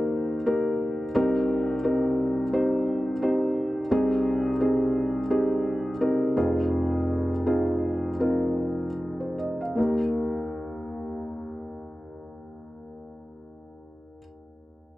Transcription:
felt piano
Already playing: D#2 D#3 A#3 D#4 G4 A#4 C5
0.46 A#3 D#4 G4 A#4
1.15 C2 C3 C4 D#4 G4 A#4
1.84 C4 D#4 G4 A#4
2.53 C4 D#4 G4 C5
3.22 C4 D#4 G4 C5
3.91 C2 C3 C4 D#4 G4 G#4
4.60 C4 D#4 G4 G#4
5.30 C4 D#4 G4 G#4
6.01 C4 D#4 G4 A#4
6.36 F1 F2 C4 D#4 F4 G#4
7.46 C4 D#4 F4 G#4
8.20 C4 D#4 F4 A#4
9.20 C5
9.38 D#5
9.61 F5
9.75 D#2 A#3 D#4 G4
9.80 A#4

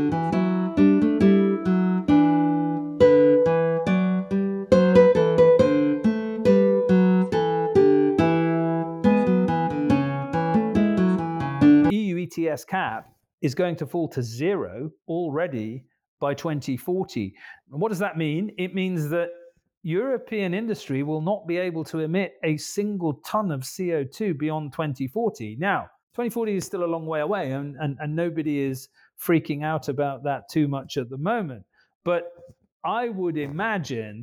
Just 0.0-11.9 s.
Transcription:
nylon-string guitar
Already playing: D3 F#4
0.12 E3
0.32 F#3 E4
0.77 G3 D4
1.02 A3
1.20 G3 E4
1.65 F#3
2.08 E3 D4
3.00 D3 B4
3.46 E3
3.87 F#3 D5
4.31 G3
4.72 F#3 C5
4.95 B4
5.15 E3 A4
5.38 B4
5.59 D3 C5
6.04 A3
6.45 G3 B4
6.89 F#3
7.32 E3 A4
7.75 D3 G4
8.18 E3 E4
9.04 G#3 B3
9.27 F#3
9.48 E3
9.70 D3
9.90 C#3 C#4
10.33 E3
10.54 A3
10.75 G#3 E4
10.97 F#3
11.18 E3
11.40 C#3
11.61 D3 D4
11.84 E3

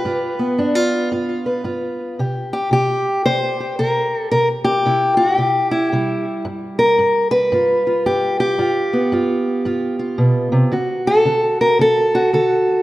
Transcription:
steel-string acoustic guitar
Already playing: B4
0.05 G2 F4
0.39 B3
0.58 G2 D4
0.75 F4
1.12 G2 F4
1.46 B4
1.64 G2 F4
2.19 C3 G4
2.53 G4
2.71 C3 G4
3.26 C3 C5
3.60 G4
3.79 C3 A#4
4.18 A4
4.31 C3 A#4
4.64 G4
4.86 C3 E4
5.17 F#4
5.37 C3 G4
5.71 E4
5.92 C3 G3
6.45 G2
6.79 A#4
6.99 G2
7.31 B4
7.52 G2 F4
7.87 F4
8.06 G2 G4
8.40 G4
8.58 G2 F4
8.93 B3
9.12 G2 F4
9.65 G2 F4
9.99 F4
10.18 B2
10.52 C3
10.72 D3 F#4
11.07 A4
11.25 D3 F#4
11.61 A#4
11.79 D3 A4
12.15 F#4
12.33 D3 A4

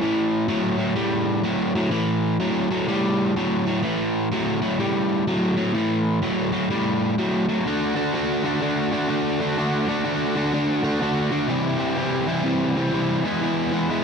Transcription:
overdriven electric guitar
0.02 A2 E3
0.48 A2 F#3
0.77 A2 F#3
0.95 A2 G3
1.43 A2 F#3
1.75 A2 F#3
1.91 A2 E3
2.40 A2 F#3
2.70 A2 F#3
2.88 A2 G3
3.36 A2 F#3
3.66 A2 F#3
3.83 A2 E3
4.33 A2 F#3
4.62 A2 F#3
4.79 A2 G3
5.27 A2 F#3
5.56 A2 F#3
5.74 A2 E3
6.22 A2 F#3
6.52 A2 F#3
6.70 A2 G3
7.18 A2 F#3
7.48 A2 F#3
7.66 D3 A3 D4 F#4
7.95 D3 A3 D4 F#4
8.14 D3 A3 D4 F#4
8.43 D3 A3 D4 F#4
8.61 D3 A3 D4 F#4
8.91 D3 A3 D4 F#4
9.09 D3 A3 D4 F#4
9.39 D3 A3 D4 F#4
9.58 D3 A3 D4 F#4
9.87 D3 A3 D4 F#4
10.04 D3 A3 D4 F#4
10.35 D3 A3 D4 F#4
10.53 D3 A3 D4 F#4
10.83 D3 A3 D4 F#4
11.01 D3 A3 D4 F#4
11.31 D3 A3 D4 F#4
11.48 C3 E3 G3 C4 E4
11.78 C3 E3 G3 C4 E4
11.97 C3 E3 G3 C4 E4
12.27 C3 E3 G3 C4 E4
12.44 C3 E3 G3 C4 E4
12.76 C3 E3 G3 C4 E4
12.93 C3 E3 G3 C4 E4
13.24 E3 G#3 B3 E4
13.42 E3 G#3 B3 E4
13.72 E3 G#3 B3 E4
13.90 E3 G#3 B3 E4

